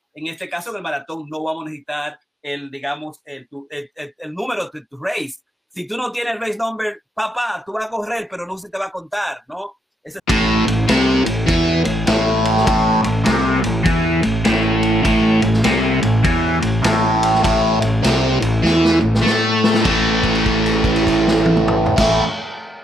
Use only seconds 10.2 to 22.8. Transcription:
10.28 fingered electric bass A1, overdriven electric guitar A2, kick, ride
10.67 fingered electric bass A1, overdriven electric guitar A2, ride
10.88 fingered electric bass C2, overdriven electric guitar C3, snare, ride
11.25 fingered electric bass A1, overdriven electric guitar A2, ride
11.47 fingered electric bass E2, overdriven electric guitar E3, kick, ride
11.84 fingered electric bass A1, overdriven electric guitar A2, ride
12.07 fingered electric bass A1, overdriven electric guitar A2, snare, ride
12.45 ride
12.57 snare
12.66 fingered electric bass A1, overdriven electric guitar A2, kick, ride
13.03 fingered electric bass A1, overdriven electric guitar A2, ride
13.25 fingered electric bass C2, overdriven electric guitar C3, snare, ride
13.63 fingered electric bass A1, overdriven electric guitar A2, ride
13.84 fingered electric bass E2, overdriven electric guitar E3, kick, ride
14.23 fingered electric bass A1, overdriven electric guitar A2, ride
14.45 fingered electric bass A1, overdriven electric guitar A2, snare, ride
14.83 ride
15.03 fingered electric bass A1, overdriven electric guitar A2, kick, ride
15.42 fingered electric bass A1, overdriven electric guitar A2, ride
15.53 snare
15.64 fingered electric bass C2, overdriven electric guitar C3, snare, ride
16.02 fingered electric bass A1, overdriven electric guitar A2, ride
16.23 fingered electric bass E2, overdriven electric guitar E3, kick, ride
16.61 fingered electric bass A1, overdriven electric guitar A2, ride
16.83 fingered electric bass A1, overdriven electric guitar A2, snare, ride
17.23 ride
17.34 snare
17.43 fingered electric bass A1, overdriven electric guitar A2, kick, ride
17.80 fingered electric bass A1, overdriven electric guitar A2, ride
18.03 fingered electric bass C2, overdriven electric guitar C3, snare, ride
18.41 fingered electric bass A1, overdriven electric guitar A2, ride
18.63 fingered electric bass E2, overdriven electric guitar E3, snare
18.85 snare
19.01 fingered electric bass A1, overdriven electric guitar A2
19.15 snare
19.23 fingered electric bass A2, overdriven electric guitar A3, snare
19.64 snare
19.74 snare
19.82 fingered electric bass A1, overdriven electric guitar A2 E3, kick, crash
19.86 overdriven electric guitar A3
20.23 kick, crash
20.35 crash
20.46 kick, crash
20.66 crash
20.84 kick, crash
20.96 crash
21.07 kick, crash
21.28 snare
21.46 high tom
21.57 mid tom
21.68 mid tom
21.86 floor tom
21.96 fingered electric bass A1, overdriven electric guitar A2 E3, kick, snare, crash
22.01 overdriven electric guitar A3

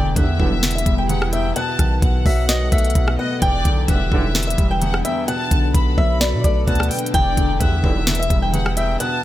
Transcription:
Already playing: 808-style bass E1, felt piano E2 D3, ambient pad D3 B3 E4 G4, violin section D5, steel-string acoustic guitar G5
0.16 brass ensemble B1 G2 D3, felt piano E2, 808-style bass E2, violin section E5, steel-string acoustic guitar F#5, kick, closed hi-hat
0.40 808-style bass E1, brass ensemble B1 G2 D3, felt piano E3, kick
0.63 felt piano E2, snare, closed hi-hat
0.71 closed hi-hat
0.75 steel-string acoustic guitar E5, closed hi-hat
0.86 808-style bass E1, felt piano G3, kick, closed hi-hat
0.98 steel-string acoustic guitar G5
1.09 felt piano E2, violin section F#5, closed hi-hat
1.22 cross-stick
1.33 felt piano B3, steel-string acoustic guitar E5, violin section G5, closed hi-hat
1.56 felt piano B2, ambient pad D#3 F#4 A4, steel-string acoustic guitar F#5, violin section A5, closed hi-hat
1.79 808-style bass B1, felt piano D#3, kick, cross-stick, closed hi-hat
2.02 808-style bass B1, felt piano B2, violin section F#5, kick, closed hi-hat
2.26 808-style bass B1, felt piano F#3, steel-string acoustic guitar E5, kick, open hi-hat
2.49 felt piano B2, steel-string acoustic guitar D#5, snare, closed hi-hat
2.72 808-style bass B1, felt piano A3, steel-string acoustic guitar E5, kick, closed hi-hat
2.78 closed hi-hat
2.85 closed hi-hat
2.90 closed hi-hat
2.95 808-style bass B1, felt piano B2, kick, closed hi-hat
3.08 cross-stick
3.18 felt piano B3, violin section D#5, steel-string acoustic guitar F#5
3.42 808-style bass E1, felt piano E2, ambient pad E3 D4 G4 B4, violin section D5, steel-string acoustic guitar G5, kick, closed hi-hat
3.65 808-style bass B1, felt piano D3, kick, closed hi-hat
3.88 808-style bass E1, brass ensemble B1 G2 D3, felt piano E2, violin section E5, steel-string acoustic guitar F#5, kick, closed hi-hat
4.12 808-style bass E1, brass ensemble B1 G2 D3, felt piano E3, kick
4.35 felt piano E2, snare, closed hi-hat
4.43 closed hi-hat
4.47 steel-string acoustic guitar E5, closed hi-hat
4.58 808-style bass E1, felt piano G3, kick, closed hi-hat
4.71 steel-string acoustic guitar G5
4.82 felt piano E2, violin section F#5, closed hi-hat
4.94 cross-stick
5.05 felt piano B3, steel-string acoustic guitar E5, violin section G5, closed hi-hat
5.27 felt piano B2, ambient pad F#3 A4, steel-string acoustic guitar F#5, violin section A5, closed hi-hat
5.51 808-style bass B1, felt piano D3, kick, closed hi-hat
5.75 808-style bass B1, felt piano B2, violin section B5, kick, closed hi-hat
5.98 808-style bass B1, felt piano F#3, steel-string acoustic guitar E5, kick
6.21 felt piano B2, steel-string acoustic guitar D5, snare, closed hi-hat
6.33 808-style bass B2
6.44 808-style bass B1, felt piano A3, steel-string acoustic guitar D5, kick, closed hi-hat
6.67 808-style bass D2, felt piano B2, steel-string acoustic guitar F#5, violin section A5, kick, closed hi-hat
6.75 closed hi-hat
6.80 cross-stick, closed hi-hat
6.91 felt piano B3, violin section G5, closed hi-hat, open hi-hat
6.99 closed hi-hat
7.06 closed hi-hat
7.14 808-style bass E1, felt piano E2, ambient pad E3 G4, violin section D5, steel-string acoustic guitar G5, kick, closed hi-hat
7.37 808-style bass E1, felt piano D3, kick, closed hi-hat
7.60 brass ensemble B1 G2 D3, felt piano E2, 808-style bass E2, violin section E5, steel-string acoustic guitar F#5, kick, closed hi-hat
7.84 808-style bass E1, brass ensemble B1 G2 D3, felt piano E3, kick
8.07 felt piano E2, snare, closed hi-hat
8.15 closed hi-hat
8.19 steel-string acoustic guitar E5, closed hi-hat
8.30 808-style bass E1, felt piano G3, kick, closed hi-hat
8.42 steel-string acoustic guitar G5
8.53 felt piano E2, violin section F#5, closed hi-hat
8.66 cross-stick
8.77 felt piano B3, steel-string acoustic guitar E5, violin section G5, closed hi-hat
9.00 felt piano B2, steel-string acoustic guitar F#5, violin section A5, closed hi-hat

